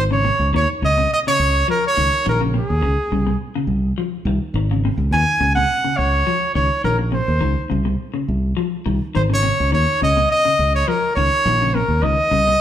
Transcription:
Already playing: G#1
0.11 C#3 C#5
0.25 C3
0.39 C#2
0.53 D#2 D#3 C#5
0.82 C#2 C#3 D#5
0.98 C3
1.14 D#5
1.27 C#3 C#5
1.39 C#2
1.68 F3 A#4
1.87 C#5
1.97 C#2 D#3
2.26 A#1 D#3 A#4
2.41 C#3
2.54 C3
2.58 G#4
2.70 D#2
2.83 C#2, muted clean electric guitar stroke
3.12 C2 C#3
3.27 C3
3.55 C#3
3.67 C2
3.98 F3
4.25 C2 D#3
4.54 G#1 D#3
4.71 C#3
4.85 C3
4.98 C#2
5.11 D#2 D#3 G#5
5.40 C#2 C#3
5.56 C3 F#5
5.84 C#3
5.97 C#2 C#5
6.27 F3
6.55 C#2 D#3 C#5
6.84 A#1 D#3 A#4
6.99 muted clean electric guitar stroke
7.12 C3 C5
7.28 D#2
7.41 C#2 D#3
7.70 C2 C#3
7.85 C3
8.14 C#3
8.28 C2
8.57 F3
8.86 C2 D#3
9.15 G#1 D#3 C5
9.30 C#3 C#5
9.43 C3
9.60 C#2
9.72 D#2 D#3 C#5
10.02 C#2 C#3 D#5
10.17 C3
10.31 D#5
10.45 C#3
10.59 C#2
10.75 C#5
10.88 F3 A#4
11.16 C#2 D#3 C#5
11.45 A#1 D#3
11.62 C#3
11.75 C3 A#4
11.88 D#2
12.02 C#2 D#3 D#5
12.31 C2 C#3
12.47 C3

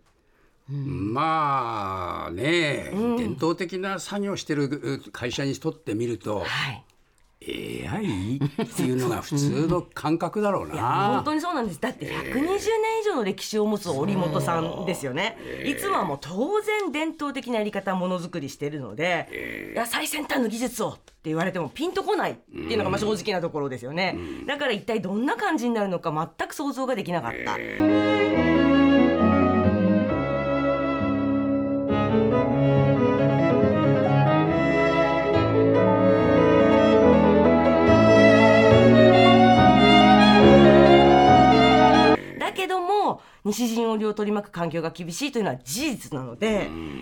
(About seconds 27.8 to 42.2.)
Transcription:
Already playing: G#2 D#4 C5
27.91 G#4 C5
28.11 D#4
28.33 E2 E4 C#5
28.54 C#4 E4
28.76 G#4 C#5
28.97 B3 E4
29.18 F#2 A3 F#4 D#5
29.31 C#4
29.41 B3 F#4 D#5
29.54 A3
29.63 G#2 G#3 D#4 C5
29.78 F#3
29.87 G#3 D#4 D#5
30.01 C4
30.09 C#2 C#4 E4 E5
30.32 C#4
30.55 C#5
30.77 C#4
31.00 G#2
31.22 C#4
31.44 C#5
31.66 C#4
31.89 C#2 G#2 G#3 G#4
31.99 C#4
32.10 A2 A3 G#4 A4
32.21 C#5
32.31 B2 B3 B4 E5
32.43 G#5
32.54 C#3 C#4 C#5 E5
32.65 G#4
32.76 G#2
32.87 C#4
32.96 B2 B3 G#4 B4
33.08 C#5
33.18 C#3 C#4 C#5 E5
33.29 C#3 C#4 C#5 G#5
33.38 E3 E4 E5
33.50 B2 B3 G#4 B4
33.59 G#2 C3 C4 C5
33.71 D#3 D#4 D#5
33.83 C#3 C#4 G#4 C#5
33.94 C3 C4 C5 D#5
34.03 C#3 C#4 C#5 F#5
34.17 G#5
34.26 D#3 D#4 D#5 F#5
34.38 G#4
34.48 C#2 E3 E4 E5
34.59 C#4
34.70 G#4
34.81 C#5
34.91 E5
35.02 G#5
35.13 E5
35.24 G#4
35.33 A1 E3 E4 G#4
35.45 C#4
35.53 A4
35.66 C#5
35.74 F#3 D#4 B4 E5
35.87 A5
35.96 C#5 E5
36.08 A4
36.17 E2 E3
36.29 C#4
36.38 A4 B4
36.49 C#5
36.59 A3 C#5 E5
36.71 C#5 A5
36.79 E5
36.91 A4
37.02 E2 G#3 D4 B4
37.12 D4 C#5
37.23 G#4 B4
37.33 A4 D5
37.44 B3 E4 B4 E5
37.55 G#5
37.65 C#5 E5
37.76 G#4
37.86 A1 A3 E5
37.97 C#4
38.08 G#3 A4
38.19 C#5
38.29 A3 C#4 E5
38.40 A5
38.50 E5
38.61 A4
38.71 A#1 A#3 F#4 C#5
38.82 C#4
38.93 C#5 D#5
39.04 F#4
39.14 F5 F#5
39.25 C#6
39.36 F#5
39.47 C#5
39.57 C2 G#3 D#4
39.67 D#4
39.78 G#4 F5
39.89 D#5
40.00 F#5
40.11 G#5
40.20 F#5 G#5
40.32 G#4
40.41 C#2 F4 C#5
40.53 C#4
40.64 G#4 D#5
40.75 C#5
40.85 F5
40.96 G#5
41.07 F5 F#5
41.17 G#4
41.27 C2 A3 D#4
41.39 D#4
41.50 A4 F5
41.60 D#5
41.71 F#5
41.81 A5
41.92 F#5 G#5
42.03 A4

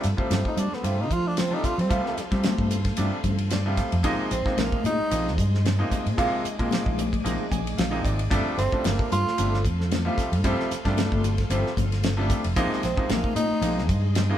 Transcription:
Already playing: A4 F5 C6
0.03 G2, snare, hi-hat pedal, ride, muted conga
0.17 C3 F3 G3 A3 C4, kick
0.31 G2, snare, hi-hat pedal, ride, high conga
0.45 D#4, kick
0.57 G3 D4, hi-hat pedal, ride, high conga
0.72 B3, muted fretless electric bass stroke, snare
0.83 G2 C3 F3 G3 A3 C4 F4, hi-hat pedal, ride
1.01 D#4
1.09 F3 A3 D4 F4, kick, hi-hat pedal, ride
1.27 D4
1.37 C4, snare, hi-hat pedal, ride, high conga
1.50 C3 F3 G3 A3 D4 D#4
1.64 F4, muted fretless electric bass stroke, kick, hi-hat pedal, ride, muted conga
1.78 G3 C4, ride
1.89 C3 F3 G3 A3 F4, kick, hi-hat pedal, ride
2.06 snare
2.17 muted fretless electric bass stroke, snare, hi-hat pedal, ride, muted conga
2.31 C3 F3 G3 A3 C4, kick, snare, ride
2.43 snare, hi-hat pedal, ride, high conga
2.58 G2, kick
2.71 hi-hat pedal, ride, high conga
2.85 kick, snare, ride
2.97 G2 C3 F3 G3 A3 D4, hi-hat pedal, ride, muted conga, low conga
3.24 G2 A3 F4, kick, hi-hat pedal, ride, high conga, low conga
3.38 ride
3.50 D5, snare, hi-hat pedal, ride, high conga
3.66 C3 F3 G3 A3 F4
3.77 F5, kick, snare, hi-hat pedal, ride, muted conga
3.92 F2, ride
4.03 A#1 C3 F3 G#3 A#3 D#4 G#4 D#5, kick, hi-hat pedal, ride, muted conga
4.31 A#1 C4, hi-hat pedal, ride, muted conga
4.45 C3 F3 G#3 A#3 D#4, kick, snare
4.57 A#1 A#3, snare, hi-hat pedal, ride, high conga
4.72 kick
4.84 A#2 D#4, hi-hat pedal, ride, high conga
5.00 muted fretless electric bass stroke
5.11 A#1 C3 F3 G#3 A#3 D#4, hi-hat pedal, ride, muted conga
5.28 snare
5.38 G2 A#3 D4, kick, hi-hat pedal, ride
5.54 snare
5.65 snare, hi-hat pedal, ride, high conga
5.79 C3 F3 G#3 A#3 D#4
5.91 muted fretless electric bass stroke, kick, snare, hi-hat pedal, ride, muted conga
6.06 A#2, ride
6.17 C3 F3 G#3 A#3 F4 D6, kick, hi-hat pedal, ride
6.45 muted fretless electric bass stroke, hi-hat pedal, ride, muted conga
6.59 A#2 C3 F3 G#3 A#3 F4, kick, ride
6.71 snare, hi-hat pedal, ride, high conga
6.86 A#1, kick
6.98 hi-hat pedal, ride, high conga
7.13 kick, ride
7.24 A#1 C3 F3 G#3 A#3 D#4, hi-hat pedal, ride, muted conga, low conga
7.50 A#1 A#3 D#4 G#5, kick, hi-hat pedal, ride, high conga, low conga
7.67 ride
7.77 A#1 F5, snare, hi-hat pedal, ride, high conga
7.91 C3 F3 G#3 A#3 D#4
8.04 G#1 D5, kick, hi-hat pedal, ride, muted conga
8.19 ride
8.30 G1 C3 F3 G3 A3 D4 A4 F5 C6, kick, hi-hat pedal, ride
8.58 G1 C4, snare, hi-hat pedal, ride, muted conga
8.72 C3 F3 G3 A3 D4, kick
8.84 G1 A#3, snare, hi-hat pedal, ride, high conga
8.99 kick
9.11 G2 F4, hi-hat pedal, ride, high conga
9.26 muted fretless electric bass stroke, snare
9.38 G1 C3 F3 G3 A3 D4, hi-hat pedal, ride, muted conga
9.54 snare
9.65 F2, kick, hi-hat pedal, ride
9.81 snare
9.91 snare, hi-hat pedal, ride, high conga
10.05 C3 F3 G3 A3 F4
10.18 muted fretless electric bass stroke, kick, snare, hi-hat pedal, ride, muted conga
10.32 G2, ride
10.44 C3 F3 G3 A3 C4, kick, hi-hat pedal, ride
10.60 snare
10.71 muted fretless electric bass stroke, snare, hi-hat pedal, ride, muted conga
10.85 G2 C3 F3 G3 A3 D4, kick, snare, ride
10.97 snare, hi-hat pedal, ride, high conga
11.12 G1, kick
11.24 hi-hat pedal, ride, high conga
11.38 kick, snare, ride
11.50 G1 C3 F3 G3 A3 C4, hi-hat pedal, ride, muted conga, low conga
11.67 snare
11.76 G1 A3 D4, kick, hi-hat pedal, ride, high conga, low conga
11.92 snare, ride
12.04 snare, hi-hat pedal, ride, high conga
12.17 C3 F3 G3 A3 D4
12.30 kick, snare, hi-hat pedal, ride, muted conga
12.44 F1, ride
12.56 A#1 C3 F3 G#3 A#3 D#4 G#4 D#5 C6, kick, hi-hat pedal, ride
12.71 muted fretless electric bass stroke, snare
12.83 A#1 C4, snare, hi-hat pedal, ride
12.97 C3 F3 G#3 A#3 D#4, kick
13.09 A#1 A#3, snare, hi-hat pedal, ride, high conga
13.24 kick
13.35 A#2 D#4, hi-hat pedal, ride, high conga
13.50 muted fretless electric bass stroke
13.61 A#1 C3 F3 G#3 A#3 D#4, hi-hat pedal, ride, muted conga
13.78 snare
13.88 G2 A#3 D4, kick, hi-hat pedal, ride
14.15 snare, hi-hat pedal, ride, high conga
14.29 C3 F3 G#3 A#3 D#4

